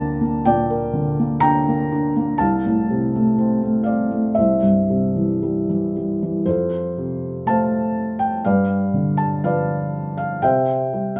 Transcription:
Already playing: D2 A#2 D3 A#3 D4 D5 G5 A5 A#5
0.21 A#3
0.45 A#2 D5 G5
0.70 A#4
0.93 D3
1.19 A#3
1.40 D4 G5 A#5
1.68 A#3
1.92 D4
2.16 A#3
2.38 C2 F5 A5
2.65 A2
2.90 C3
3.16 A3
3.38 C4
3.62 A3
3.83 C4 D5 F5
4.11 A3
4.35 C2 C5 E5
4.63 G2
4.90 C3
5.16 E3
5.42 G3
5.69 E3
5.97 G3
6.22 E3
6.46 F2 F4 A4 C5
6.98 C3
7.46 A3 C5 F5 A5
8.19 G5
8.45 G2 B4 D5 F5
8.94 D3
9.17 A5
9.44 F3 B4 D5 F5
10.17 F5
10.42 C3 C5 E5 G5
10.93 G3
11.16 F5

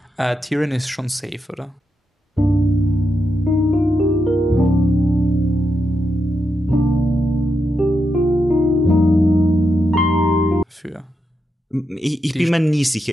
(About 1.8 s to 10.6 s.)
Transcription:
2.37 C2 G2 D#3 A#3 D4
3.47 D#4
3.73 F4
4.00 G4
4.27 A#4
4.49 D2 A2
4.54 F3 C4
4.60 D4
6.68 C2 C3 D#3 A#3
6.73 D4
7.79 G4
8.15 F4
8.50 D#4
8.84 F2 F3 G3
8.89 A#3 D#4
9.93 G4 A#5 C6
10.51 F4

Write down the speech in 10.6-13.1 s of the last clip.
Für Ich, ich bin mir nie sicher.